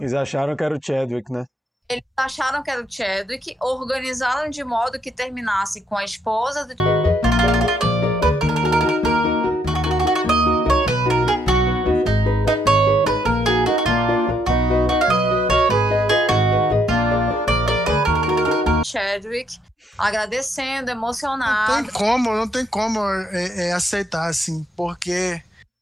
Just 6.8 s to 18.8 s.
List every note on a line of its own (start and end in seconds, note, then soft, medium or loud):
6.80 6.90 G#1 medium
6.80 7.03 D#3 medium
6.80 7.07 F#4 medium
6.85 7.03 G#4 soft
6.85 7.04 B4 soft
6.85 7.03 D#5 soft
7.04 7.11 F2 medium
7.04 7.20 G#4 soft
7.04 7.20 B4 soft
7.04 7.20 D#5 soft
7.23 7.62 A#1 medium
7.23 7.62 A#3 medium
7.23 7.31 F4 medium
7.32 7.38 F4 soft
7.39 7.46 F4 medium
7.43 7.63 G#4 soft
7.43 7.63 A#4 soft
7.43 7.63 D5 soft
7.48 7.52 F4 medium
7.54 7.60 F4 medium
7.61 7.67 F4 soft
7.61 7.96 G#4 soft
7.61 7.96 A#4 soft
7.61 7.96 D5 soft
7.68 7.75 F4 medium
7.81 8.09 A#1 medium
7.81 8.22 F3 soft
7.81 8.19 D5 medium
8.02 8.21 G#4 soft
8.02 8.21 A#4 soft
8.02 8.22 D5 soft
8.22 8.29 D2 medium
8.22 8.38 G#4 soft
8.22 8.38 A#4 soft
8.22 8.28 B4 medium
8.22 8.39 D5 soft
8.41 8.82 D#2 medium
8.41 8.82 D#3 medium
8.41 8.48 A#4 medium
8.49 8.55 A#4 soft
8.56 8.64 A#4 medium
8.62 8.82 D#4 soft
8.62 8.83 F#4 soft
8.62 8.83 A#4 soft
8.62 8.71 A#4 soft
8.72 8.79 A#4 medium
8.81 9.17 D#4 soft
8.81 9.17 F#4 soft
8.81 8.88 A#4 medium
8.81 9.17 A#4 soft
8.89 8.96 A#4 medium
9.03 9.30 D#2 medium
9.03 9.44 A#3 medium
9.03 9.47 A#4 medium
9.24 9.42 D#4 soft
9.24 9.42 F#4 soft
9.24 9.43 A#4 soft
9.43 9.52 D#2 medium
9.43 9.60 D#4 soft
9.43 9.60 F#4 soft
9.43 9.61 A#4 soft
9.64 10.04 D#2 medium
9.64 10.04 D#3 soft
9.64 9.74 F#4 medium
9.75 9.82 F#4 soft
9.84 10.03 D#4 soft
9.84 9.90 F#4 soft
9.84 10.04 F#4 soft
9.84 10.05 A#4 soft
9.91 9.97 F#4 soft
10.00 10.05 F#4 soft
10.04 10.38 D#4 soft
10.04 10.38 F#4 soft
10.04 10.13 F#4 medium
10.04 10.39 A#4 soft
10.15 10.21 F#4 medium
10.24 10.52 D#2 medium
10.24 10.65 A#3 medium
10.29 10.69 D#5 medium
10.46 10.64 D#4 soft
10.46 10.64 F#4 soft
10.46 10.65 A#4 soft
10.65 10.72 C2 medium
10.65 10.81 D#4 soft
10.65 10.82 F#4 soft
10.65 10.82 A#4 soft
10.70 10.86 C#5 medium
10.85 11.25 B1 medium
10.85 11.25 B2 soft
10.85 11.06 B4 medium
11.06 11.25 B3 soft
11.06 11.25 D#4 soft
11.06 11.25 F#4 soft
11.10 11.29 A#4 medium
11.26 11.59 B3 soft
11.26 11.59 D#4 soft
11.26 11.59 F#4 soft
11.26 11.33 G#4 medium
11.46 11.72 B1 medium
11.46 11.85 F#3 medium
11.46 11.89 F#4 medium
11.66 11.84 B3 soft
11.66 11.85 D#4 soft
11.66 11.85 F#4 soft
11.86 11.93 D#2 medium
11.86 12.02 B3 soft
11.86 12.02 D#4 soft
11.86 12.02 F#4 medium
12.05 12.45 G#1 medium
12.05 12.45 G#3 soft
12.05 12.44 D#4 soft
12.25 12.46 D#4 soft
12.25 12.46 G#4 soft
12.25 12.46 B4 soft
12.47 12.79 D#4 soft
12.47 12.53 D#4 medium
12.47 12.79 G#4 soft
12.47 12.79 B4 soft
12.65 12.92 G#1 medium
12.65 13.05 D#3 soft
12.65 13.04 C#5 medium
12.87 13.05 D#4 soft
12.87 13.05 G#4 soft
12.87 13.06 B4 soft
13.06 13.12 G#1 medium
13.06 13.22 D#4 soft
13.06 13.22 G#4 soft
13.06 13.24 B4 medium
13.06 13.22 B4 soft
13.25 13.65 A#1 medium
13.25 13.65 A#3 medium
13.25 13.45 A#4 medium
13.46 13.66 D#4 soft
13.46 13.67 F#4 soft
13.46 13.65 G#4 medium
13.46 13.67 A#4 soft
13.66 13.78 D#4 medium
13.66 13.83 D#4 soft
13.66 13.77 F#4 medium
13.66 13.83 F#4 soft
13.66 13.83 A#4 soft
13.78 13.85 D#4 soft
13.78 13.85 F#4 soft
13.86 14.13 A#1 medium
13.86 14.27 A#3 medium
13.86 14.29 D4 soft
13.86 14.29 F4 medium
14.09 14.28 F4 soft
14.09 14.27 A#4 soft
14.09 14.28 D5 soft
14.27 14.34 A#1 medium
14.27 14.44 F4 soft
14.27 14.44 A#4 soft
14.27 14.44 D5 soft
14.46 14.87 B1 medium
14.46 14.88 B3 medium
14.46 14.86 D#4 medium
14.46 14.88 F#4 soft
14.70 14.88 F#4 soft
14.70 14.89 B4 soft
14.70 14.89 D#5 soft
14.89 15.01 D#4 soft
14.89 15.01 F#4 medium
14.89 15.22 F#4 soft
14.89 15.22 B4 soft
14.89 15.22 D#5 soft
15.01 15.09 C#5 soft
15.01 15.08 F5 medium
15.08 15.34 B1 medium
15.08 15.48 F#3 soft
15.08 15.48 B4 medium
15.08 15.47 D#5 medium
15.31 15.49 F#4 soft
15.31 15.49 B4 soft
15.31 15.50 D#5 soft
15.49 15.55 B1 medium
15.49 15.65 F#4 soft
15.49 15.68 A#4 medium
15.49 15.66 B4 soft
15.49 15.70 C#5 medium
15.49 15.66 D#5 soft
15.69 16.08 G#1 medium
15.69 16.09 G#3 soft
15.69 16.08 G#4 medium
15.69 16.07 B4 medium
15.90 16.09 G#4 soft
15.90 16.10 B4 soft
15.90 16.10 D#5 soft
16.09 16.28 F4 medium
16.09 16.27 G#4 medium
16.09 16.42 G#4 soft
16.09 16.43 B4 soft
16.09 16.43 D#5 soft
16.29 16.55 G#1 medium
16.29 16.68 D#3 soft
16.29 16.71 D#4 soft
16.29 16.71 F#4 medium
16.51 16.70 G#4 soft
16.51 16.70 B4 soft
16.51 16.71 D#5 medium
16.70 16.76 A1 medium
16.70 16.86 G#4 soft
16.70 16.86 B4 soft
16.70 16.86 D#5 soft
16.88 17.27 A#1 medium
16.88 17.28 A#3 soft
16.88 17.44 D4 medium
16.88 17.44 F4 soft
17.11 17.29 G#4 soft
17.11 17.29 A#4 soft
17.11 17.30 D5 soft
17.30 17.61 G#4 soft
17.30 17.61 A#4 soft
17.30 17.62 D5 soft
17.47 17.73 A#1 medium
17.47 17.87 F3 medium
17.47 17.67 A#4 soft
17.47 17.66 D5 medium
17.68 17.85 G#4 soft
17.68 17.86 A#4 medium
17.68 17.86 A#4 soft
17.68 17.86 D5 medium
17.68 17.86 D5 soft
17.86 17.94 D2 medium
17.86 18.02 G#4 soft
17.86 18.05 G#4 medium
17.86 18.03 A#4 soft
17.86 18.05 B4 medium
17.86 18.03 D5 soft
18.05 18.46 D#2 medium
18.05 18.46 D#3 soft
18.05 18.63 F#4 soft
18.05 18.14 A#4 medium
18.15 18.22 A#4 soft
18.23 18.28 A#4 soft
18.28 18.46 D#4 soft
18.28 18.47 F#4 soft
18.28 18.47 A#4 soft
18.28 18.36 A#4 soft
18.37 18.44 A#4 medium
18.45 18.80 D#4 soft
18.45 18.80 F#4 soft
18.45 18.50 A#4 soft
18.45 18.80 A#4 soft
18.51 18.59 A#4 soft
18.66 18.83 D#2 medium
18.66 18.83 A#3 soft
18.66 18.83 F#4 soft
18.66 18.83 A#4 soft